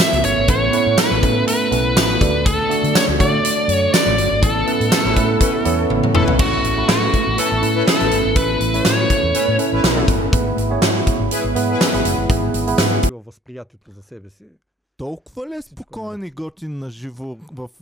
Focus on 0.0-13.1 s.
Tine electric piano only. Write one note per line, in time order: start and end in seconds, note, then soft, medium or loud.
0.00 0.49 A2 medium
0.00 0.48 B3 medium
0.00 0.48 C#4 medium
0.00 0.49 E4 medium
0.00 0.49 A4 medium
0.00 2.23 A#4 medium
0.00 0.50 B4 loud
0.48 1.19 A2 medium
0.48 0.70 B3 medium
0.48 0.70 C#4 medium
0.48 0.71 E4 medium
0.48 0.71 A4 medium
0.48 0.71 B4 medium
0.72 1.16 B3 medium
0.72 1.17 C#4 medium
0.72 1.17 E4 medium
0.72 1.17 A4 medium
0.72 1.17 B4 medium
1.22 1.66 B3 medium
1.22 1.66 C#4 medium
1.22 1.66 E4 medium
1.22 1.66 A4 medium
1.22 1.66 B4 medium
1.71 2.21 B3 medium
1.71 2.21 C#4 medium
1.71 2.21 E4 medium
1.71 2.20 A4 medium
1.71 2.21 B4 medium
2.20 2.91 D3 medium
2.20 2.64 A3 medium
2.20 2.64 D4 medium
2.20 2.64 F#4 medium
2.20 2.64 A4 medium
2.20 2.64 D5 medium
2.69 3.13 A3 medium
2.69 3.13 D4 medium
2.69 3.13 F#4 medium
2.69 3.13 A4 medium
2.69 3.14 D5 medium
3.19 4.05 A3 medium
3.19 4.05 D4 medium
3.19 4.05 F#4 medium
3.19 4.06 A4 medium
3.19 3.26 C#5 medium
3.25 4.09 D5 medium
4.41 5.12 A2 medium
4.41 4.63 B3 medium
4.41 4.64 C#4 medium
4.41 4.64 E4 medium
4.41 4.64 A4 medium
4.41 4.64 B4 medium
4.67 5.10 B3 medium
4.67 5.10 C#4 medium
4.67 5.10 E4 medium
4.67 5.11 A4 medium
4.67 5.11 B4 medium
5.16 5.59 B3 medium
5.16 5.60 C#4 medium
5.16 5.60 E4 medium
5.16 5.60 A4 medium
5.16 5.60 B4 loud
5.65 6.30 B3 medium
5.65 6.30 C#4 medium
5.65 6.30 E4 medium
5.65 6.30 A4 medium
5.65 6.30 C#5 loud
6.39 7.09 A2 medium
6.39 6.72 C#4 medium
6.39 6.72 E4 medium
6.39 6.72 A4 medium
6.39 6.72 B4 medium
6.77 7.52 C#4 medium
6.77 7.52 E4 medium
6.77 7.52 A4 medium
6.77 7.52 B4 medium
7.61 7.94 C#4 medium
7.61 7.95 E4 medium
7.61 7.95 A4 medium
7.61 7.95 B4 medium
8.00 8.31 C#4 medium
8.00 8.31 E4 medium
8.00 8.31 A4 medium
8.00 8.32 B4 medium
8.36 9.06 A2 medium
8.36 8.68 C#4 medium
8.36 8.69 E4 medium
8.36 8.69 A4 medium
8.36 8.69 B4 medium
8.74 9.48 C#4 medium
8.74 9.48 E4 medium
8.74 9.49 A4 medium
8.74 9.49 C#5 medium
9.58 9.91 C#4 medium
9.58 9.92 E4 medium
9.58 9.92 A4 medium
9.58 9.92 B4 loud
9.97 10.28 C#4 medium
9.97 10.28 E4 medium
9.97 10.28 A4 medium
9.97 10.28 B4 medium
10.32 11.03 G#2 medium
10.32 10.65 B3 medium
10.32 10.65 E4 medium
10.32 10.66 G#4 medium
10.32 10.66 B4 medium
10.70 11.45 B3 medium
10.70 11.45 E4 medium
10.70 11.45 G#4 medium
10.70 11.46 C#5 loud
11.55 11.88 B3 medium
11.55 11.88 E4 medium
11.55 11.89 G#4 medium
11.55 11.89 B4 loud
11.93 12.25 B3 medium
11.93 12.25 E4 medium
11.93 12.25 G#4 medium
11.93 12.25 B4 loud
12.30 13.00 G#2 medium
12.30 12.62 B3 medium
12.30 12.62 E4 medium
12.30 12.63 G#4 medium
12.30 12.63 B4 medium
12.67 13.09 B3 medium
12.67 13.09 E4 medium
12.67 13.09 G#4 medium
12.67 13.09 B4 medium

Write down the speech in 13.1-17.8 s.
във възприятието за себе си, Толкова ли е е спокоен и готин на живо в